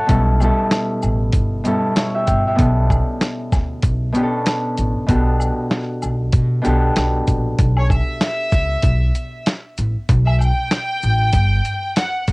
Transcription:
Already playing: harp F#3 A4 C#5 E5 F#5 A5
0.07 upright bass B1, harp B2 G3 C#4 E4 A4, kick, closed hi-hat, shaker
0.40 harp B2 G3 C#4 E4 A4, high woodblock, shaker
0.71 snare, closed hi-hat, shaker
1.02 upright bass A1, high woodblock, shaker
1.32 upright bass G1, kick, closed hi-hat, shaker
1.64 harp B2 G3 C#4 E4 A4, closed hi-hat, shaker
1.95 harp E4 C#5, snare, closed hi-hat, shaker
2.15 harp G4 E5
2.27 upright bass G1, harp G5, kick, closed hi-hat, shaker
2.47 harp G4 E5
2.55 harp B2 B3 C#4 D4 A4, kick, closed hi-hat, shaker
2.59 upright bass B1
2.90 kick, high woodblock, shaker
3.21 snare, closed hi-hat, shaker
3.52 upright bass D2, kick, snare, high woodblock, shaker
3.82 upright bass B1, kick, closed hi-hat, shaker
4.13 harp B2 B3 C#4 D4 G4, closed hi-hat, shaker
4.23 harp A4
4.46 snare, closed hi-hat, shaker
4.77 upright bass A1, closed hi-hat, shaker
5.07 upright bass B1, harp B2 B3 D4 F#4 G4 A4, kick, closed hi-hat, shaker
5.40 high woodblock, shaker
5.71 snare, closed hi-hat, shaker
6.02 upright bass B1, high woodblock, shaker
6.33 upright bass B2, kick, closed hi-hat, shaker
6.62 upright bass B1, harp B2 B3 D4 F#4 G4 A4, closed hi-hat, shaker
6.96 upright bass B1, snare, closed hi-hat, shaker
7.28 upright bass A#1, kick, closed hi-hat, shaker
7.59 upright bass B1, kick, closed hi-hat, shaker
7.77 violin section C#5, high woodblock
7.90 violin section E5, kick, high woodblock, shaker
8.21 snare, closed hi-hat, shaker
8.52 upright bass C#2, kick, snare, shaker
8.82 upright bass B1, kick, closed hi-hat, shaker
9.15 closed hi-hat, shaker
9.46 snare, closed hi-hat, shaker
9.78 upright bass A1, closed hi-hat, shaker
10.09 upright bass B1, kick, closed hi-hat, shaker
10.27 violin section E5, high woodblock
10.41 violin section G5, high woodblock, shaker
10.71 snare, closed hi-hat, shaker
11.02 upright bass A1, shaker
11.33 upright bass G1, kick, closed hi-hat, shaker
11.65 closed hi-hat, shaker
11.96 violin section F#5, snare, closed hi-hat, shaker
12.28 upright bass G1, kick, closed hi-hat, shaker

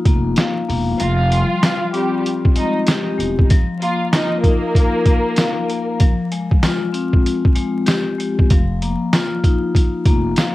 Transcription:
Already playing: vibraphone F3 A#3 D#4 F4
0.06 upright bass F1, vibraphone A#3, kick, closed hi-hat
0.36 vibraphone F5, snare, closed hi-hat
0.68 upright bass E1, vibraphone A#3, open hi-hat
1.00 upright bass F1, vibraphone F3, violin section F4 F5, closed hi-hat
1.32 vibraphone G3, closed hi-hat
1.63 vibraphone F4, snare, closed hi-hat, tambourine
1.93 violin section G3 G4, vibraphone C4, closed hi-hat
2.26 closed hi-hat
2.45 kick
2.56 vibraphone G#3, violin section D#4 D#5, closed hi-hat
2.86 vibraphone G4, snare, closed hi-hat, tambourine
3.18 upright bass E1, vibraphone G#3, closed hi-hat
3.39 kick
3.50 vibraphone F3, kick, closed hi-hat
3.81 vibraphone A#3, violin section F4 F5, closed hi-hat
4.13 violin section D#4 D#5, vibraphone F4, snare, closed hi-hat, tambourine
4.41 violin section A#3 A#4, vibraphone D#4, kick, closed hi-hat
4.75 kick, closed hi-hat
5.06 vibraphone A#3, kick, closed hi-hat
5.36 vibraphone F5, snare, closed hi-hat, tambourine
5.68 vibraphone A#3, closed hi-hat
6.00 vibraphone F3, kick, closed hi-hat
6.32 vibraphone G#3, closed hi-hat
6.51 kick
6.63 vibraphone F4, snare, closed hi-hat, tambourine
6.93 vibraphone C4, closed hi-hat
7.13 kick
7.26 closed hi-hat
7.45 kick
7.56 vibraphone G#3, closed hi-hat
7.86 vibraphone G4, snare, closed hi-hat, tambourine
8.18 vibraphone G#3, closed hi-hat
8.39 kick
8.50 upright bass F1, vibraphone F3, kick, closed hi-hat
8.82 vibraphone A#3, closed hi-hat
9.13 vibraphone F4, snare, closed hi-hat, tambourine
9.44 vibraphone D#4, kick, closed hi-hat
9.75 kick, closed hi-hat
10.06 upright bass F1, vibraphone A#3, kick, closed hi-hat
10.36 vibraphone F5, snare, closed hi-hat, tambourine

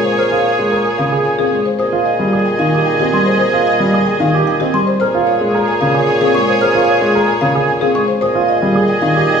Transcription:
Already playing: bassoon A#2, violin section G#4 C#5, oboe G#4
0.05 marimba C5
0.18 grand piano A#4, marimba C5, xylophone F6
0.32 grand piano F4
0.45 marimba C#5
0.59 grand piano G#3
0.72 grand piano A#4
0.85 marimba G#5
0.98 grand piano C#3, marimba F5
1.12 grand piano G#4
1.25 marimba G#5
1.39 grand piano C4, marimba G#4, xylophone F5
1.52 grand piano G#3
1.65 marimba C5
1.79 bassoon A#2, oboe G#4, grand piano G#4, violin section G#4 D#5, marimba C5, xylophone D#6
1.93 grand piano F4
2.05 marimba D#5
2.19 grand piano G3
2.33 grand piano G#4
2.46 marimba G5
2.59 grand piano D#3, marimba F5
2.73 grand piano G4
2.86 marimba G5
2.99 grand piano C4, marimba G4, xylophone D#5
3.13 grand piano G3, xylophone C6
3.26 marimba C5
3.39 grand piano G#4, marimba C5, xylophone D#6
3.54 grand piano F4
3.67 marimba D#5
3.80 grand piano G3
3.94 grand piano G#4
4.07 marimba G5
4.20 grand piano D#3, marimba F5
4.34 grand piano G4
4.47 marimba G5
4.60 grand piano C4, marimba G4, xylophone D#5
4.74 grand piano G3, xylophone C6
4.87 marimba C5
5.00 bassoon A#2, oboe G#4, violin section G#4 C#5, grand piano A#4, marimba C5, xylophone F6
5.15 grand piano F4
5.27 marimba C#5
5.41 grand piano G#3
5.55 grand piano A#4
5.68 marimba G#5
5.81 grand piano C#3, marimba F5
5.95 grand piano G#4
6.08 marimba G#5
6.21 grand piano C4, marimba G#4, xylophone F5
6.35 grand piano G#3, xylophone C#6
6.48 marimba C5
6.61 grand piano A#4, marimba C5, xylophone F6
6.75 grand piano F4
6.88 marimba C#5
7.01 grand piano G#3
7.15 grand piano A#4
7.28 marimba G#5
7.41 grand piano C#3, marimba F5
7.55 grand piano G#4
7.68 marimba G#5
7.81 grand piano C4, marimba G#4, xylophone F5
7.95 grand piano G#3, xylophone C#6
8.08 marimba C5
8.21 bassoon A#2, oboe G#4, grand piano G#4, violin section G#4 D#5, marimba C5, xylophone D#6
8.35 grand piano F4
8.48 marimba D#5
8.62 grand piano G3
8.76 grand piano G#4
8.88 marimba G5
9.02 grand piano D#3, marimba F5
9.16 grand piano G4
9.29 marimba G5

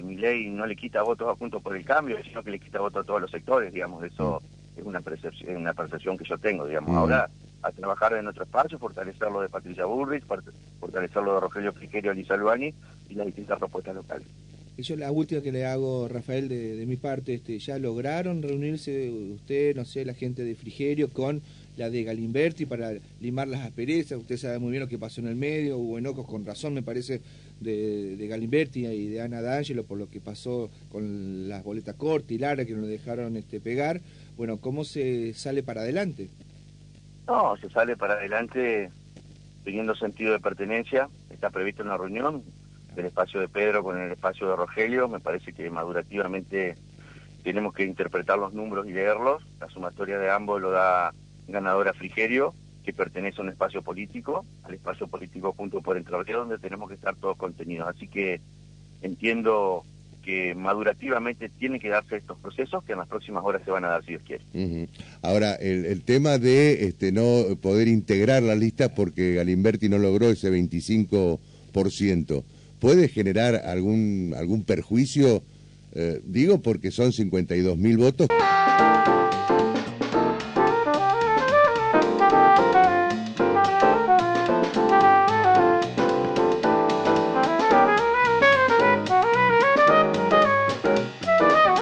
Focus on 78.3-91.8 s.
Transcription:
Already playing: upright bass E2, trumpet A#4
78.39 trumpet G4, kick, crash
78.49 upright bass F2
78.67 snare
78.78 upright bass A2, grand piano E3 A3 D4 G4 A#4, hi-hat pedal, ride
78.94 ride
79.05 upright bass A#2, grand piano D3 G3 C4 F4 A4, ride
79.31 upright bass G2, hi-hat pedal, ride
79.48 grand piano D3 G3 C4 F4 A4, ride
79.58 upright bass A2, ride
79.74 snare
79.86 upright bass A#2, hi-hat pedal
80.01 snare
80.12 upright bass C2, grand piano C3 F3 A#3 D#4 A4, kick, crash
80.40 upright bass D2, hi-hat pedal, ride
80.55 grand piano D3 G3 C4 F4 G4, trumpet A4, ride
80.66 upright bass A#1, trumpet A#4, ride
80.86 trumpet D4
80.94 upright bass C2, hi-hat pedal, ride
80.98 trumpet G4
81.09 trumpet A#4, ride
81.21 upright bass D#2, ride
81.27 trumpet A4
81.36 trumpet C5, snare
81.48 upright bass G2, hi-hat pedal, ride
81.52 trumpet D5
81.64 trumpet A#4, kick, ride
81.75 upright bass C2, trumpet A4, ride
81.91 grand piano D3 G3 C4 F4 A#4, trumpet D#4, muted upright bass stroke
82.02 upright bass D2, hi-hat pedal, ride
82.18 trumpet G4, ride
82.29 upright bass D#2, grand piano C3 F3 A#3 D#4 A4, trumpet G4, ride
82.56 upright bass F2, grand piano D3 G3 C4 F4 C5, trumpet A#4, hi-hat pedal, ride
82.72 trumpet F#4, ride
82.83 upright bass G2, ride
82.87 trumpet F4
83.10 upright bass A2, hi-hat pedal, ride
83.26 ride
83.36 upright bass G2, grand piano D3 G3 C4 F4, ride
83.40 grand piano A#4
83.56 trumpet G4
83.64 upright bass F2, trumpet G4, hi-hat pedal, ride
83.80 grand piano D#3 A3 D4 G4 C5, ride
83.91 upright bass D2, trumpet A#4
84.08 trumpet F#4
84.18 upright bass A#1, trumpet F4, hi-hat pedal, ride
84.35 snare, ride
84.46 upright bass F2, grand piano F3 B3 E4 A4 C5, ride
84.62 snare
84.73 upright bass D2, grand piano D3 G3 C4 F4 A4, hi-hat pedal, ride
84.89 trumpet G4, ride
84.99 upright bass G1, trumpet G4, ride
85.27 upright bass G#1, trumpet A4, hi-hat pedal, ride
85.43 trumpet F#4, ride
85.54 upright bass A1, grand piano D3 G3 C4 F4 A4, ride
85.59 trumpet F4
85.81 upright bass B1, hi-hat pedal, ride
85.97 grand piano D3 G3 C4 F4 B4, snare, ride
86.08 upright bass C2, ride
86.24 kick
86.35 upright bass E2, grand piano D3 G3 C4 F4 A4, hi-hat pedal, ride
86.52 ride
86.62 upright bass A2, grand piano E3 A3 D4 G4 B4, ride
86.78 muted upright bass stroke
86.88 upright bass G2, hi-hat pedal, ride
87.05 grand piano E3 A3 D4 G4 B4, snare, ride
87.15 upright bass F2, ride
87.34 trumpet C4
87.43 upright bass E2, hi-hat pedal, ride
87.47 trumpet E4
87.59 trumpet A4, muted upright bass stroke, snare, ride
87.69 upright bass D#2, grand piano G3 B3 C#4 D#4 A#4, trumpet G4, ride
87.87 trumpet G#4
87.96 upright bass C#2, trumpet A#4, hi-hat pedal, ride
88.14 trumpet B4
88.24 upright bass B1, trumpet A#4, ride
88.41 trumpet C#5, snare
88.51 upright bass G1, hi-hat pedal, ride
88.56 trumpet C5
88.68 trumpet A#4, snare, ride
88.78 upright bass G#1, grand piano D#3 G#3 C#4 F#4 A#4, trumpet B4, ride
88.97 trumpet D#4
89.05 upright bass A#1, hi-hat pedal, ride
89.09 trumpet F#4
89.22 trumpet A#4, ride
89.32 upright bass B1, trumpet B4, ride
89.49 trumpet A#4, kick
89.59 upright bass C#2, trumpet C#5, hi-hat pedal, ride
89.76 trumpet D5, snare
89.87 upright bass D#2, grand piano D#3 G#3 C#4 F#4 A#4, trumpet D#5, ride
90.04 trumpet F#4
90.13 upright bass F#2, trumpet A#4, hi-hat pedal, ride
90.31 grand piano D#3 G#3 C#4 F#4 G#4, trumpet D#5, ride
90.41 upright bass G#2, ride
90.45 trumpet C#5
90.68 upright bass A#2, snare, hi-hat pedal, ride
90.84 grand piano D#3 G#3 C#4 F#4 A#4, muted upright bass stroke, kick, ride
90.94 upright bass B2, ride
91.11 muted upright bass stroke
91.21 upright bass F#2, hi-hat pedal, ride
91.27 trumpet E5
91.38 grand piano E3 A#3 D#4 G#4 B4, trumpet D5, ride
91.49 upright bass D#2, snare, ride
91.54 trumpet D#5
91.65 trumpet F#4, kick
91.75 upright bass C#2, hi-hat pedal, ride

